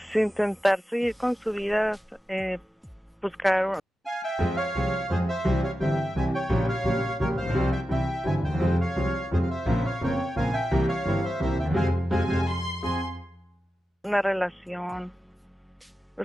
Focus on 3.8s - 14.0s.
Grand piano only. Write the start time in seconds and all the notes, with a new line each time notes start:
4.39 F2 F3 G#3 C4 G#4
4.75 C2 C3 F3 G#3 C4 G#4
5.10 F2 F3 G#3 C4 G#4
5.45 C2 C3 E3 G3 C4 G4
5.80 G1 G2 E3 G3 C4 G4
6.16 C2 C3 E3 G3 C4 G4
6.49 A#1 A#2 C#3 G3 A#3 G4
6.85 A#1 A#2 C#3 G3 A#3 G4
7.20 A#1 A#2 C#3 G3 A#3 G4
7.42 A1
7.46 A#1 B1
7.54 C2 C3 F3 G3 F4
7.89 C2 C3 E3 G3 E4
8.24 G1 G2 C3 E3 G3 E4
8.46 D2
8.51 D#2 E2
8.59 F2 C3 F3 G#3 F4
8.96 C2 C3 F3 G#3 F4
9.31 F2 C3 F3 G#3 F4
9.66 A#1 A#2 C#3 A#3 C4 F4
10.01 F1 F2 C#3 A#3 C4 F4
10.36 A#1 A#2 C#3 A#3 C4 F4
10.71 C2 C3 E3 A#3 C4 G4
11.05 G1 G2 E3 A#3 C4 G4
11.40 C2 C3 E3 A#3 C4 G4
11.62 D2 D#2
11.70 E2
11.74 C3 F3 G#3
12.11 C3 F3 G#3
12.28 C3 F3 G#3
12.82 F2 C4 F4 G#4